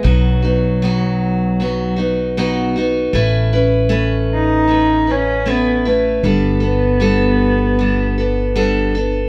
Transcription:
<<
  \new Staff \with { instrumentName = "Steel-string acoustic guitar" } { \time 4/4 \key b \mixolydian \tempo 4 = 78 <b, fis b dis' fis'>8 <b dis' fis'>8 <b, fis b dis' fis'>4 <fis b dis' fis'>8 <b dis' fis'>8 <b, fis b dis' fis'>8 <b dis' fis'>8 | <a cis' e' b'>8 <cis' e' b'>8 <a cis' b'>4 <a cis' b'>8 <cis' e' b'>8 <a cis' e' b'>8 <cis' e' b'>8 | <g b d' a'>8 <b d' a'>8 <g b d' a'>4 <g b d' a'>8 <b d' a'>8 <g b d' a'>8 <b d' a'>8 | }
  \new Staff \with { instrumentName = "Cello" } { \time 4/4 \key b \mixolydian fis2.~ fis8 r8 | r4. dis'4 cis'8 b8 a8 | b2.~ b8 r8 | }
  \new Staff \with { instrumentName = "Upright bass" } { \clef bass \time 4/4 \key b \mixolydian b,,1 | a,,1 | g,,1 | }
>>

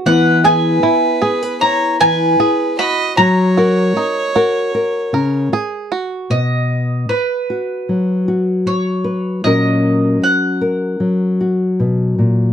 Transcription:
<<
  \new Staff \with { instrumentName = "Mandolin" } { \time 4/4 \key b \major \tempo 4 = 77 fis''8 gis''4. ais''8 gis''4 b''8 | ais''2. r4 | dis''4 b'2 cis''4 | dis''4 fis''2~ fis''8 r8 | }
  \new Staff \with { instrumentName = "Fiddle" } { \time 4/4 \key b \major b'8 b'4. cis''8 b'4 dis''8 | cis''2. r4 | r1 | r1 | }
  \new Staff \with { instrumentName = "Five-string banjo" } { \time 4/4 \key b \major r8 gis'8 e'8 gis'4 ais''8 gis'8 fis'8 | r8 fis'8 dis'8 fis'4 ais'8 gis'8 fis'8 | r1 | r1 | }
  \new Staff \with { instrumentName = "Nylon-string guitar" } { \time 4/4 \key b \major << { <b gis'>8 e'4 gis'16 b'16 e'2 | fis'8 ais'4 ais'8 ais'2 | r4. fis'4 fis'4 b'8 | <fis cis' fis' ais'>4. ais'4 fis'4. | } \\ { e4 r4. e8 r4 | fis4 r4. cis8 r4 | b,4 r4 fis2 | ais,4 r4 fis4 b,8 ais,8 | } >> }
>>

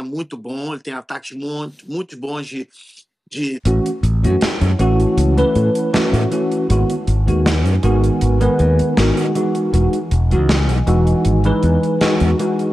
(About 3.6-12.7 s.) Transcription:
<<
  \new Staff \with { instrumentName = "Ambient pad" } { \time 4/4 \key a \lydian \tempo 4 = 79 << { <e' cis'' a''>1 | <dis' b' gis''>2.~ <dis' b' gis''>8 <e dis'' gis''>8~ | <e dis'' gis''>1 | } \\ { fis''1 | fis''1~ | fis''1 | } >> }
  \new Staff \with { instrumentName = "Tine electric piano" } { \time 4/4 \key a \lydian <e a cis' fis'>16 r8 <e a cis' fis'>16 r8 <e a cis' fis'>8. <e a cis' b'>8. <e a cis' fis'>8 <e a cis' fis'>8 | <dis gis b fis'>16 r8 <dis gis b fis'>16 r8 <dis gis b fis'>8. <dis gis b b'>8. <dis gis b fis'>8 <e gis dis' fis'>8 | <e gis dis' fis'>16 r8 <e gis dis' fis'>16 r8 <e gis dis' fis'>8. <e gis dis' b'>8. <e gis dis' fis'>8 <e gis dis' fis'>8 | }
  \new Staff \with { instrumentName = "Fingered electric bass" } { \clef bass \time 4/4 \key a \lydian a,,16 r16 a,,16 fis,16 r16 fis,16 a,,16 r16 cis,16 r16 a,16 r8 a,16 r8 | gis,,16 r16 gis,,16 dis,8 fis,16 gis,,16 r16 gis,,16 r16 dis,16 r16 gis,,16 r8. | e,,16 r16 e,,16 cis,8 b,,16 e,,16 r16 gis,,16 r16 e,16 r8 e,16 r8 | }
  \new DrumStaff \with { instrumentName = "Drums" } \drummode { \time 4/4 hh16 hh16 hh16 hh16 <hh sn>16 hh16 hh16 hh16 hh16 hh16 hh16 hh16 <hh sn>16 hh16 hh16 hh16 | hh16 hh16 hh16 hh16 <hh sn>16 hh16 hh16 hh16 hh16 hh16 hh16 hh16 <hh sn>16 hh16 hh16 hh16 | hh16 hh16 hh16 hh16 <hh sn>16 hh16 hh16 hh16 hh16 hh16 hh16 hh16 <hh sn>16 hh16 hh16 hh16 | }
>>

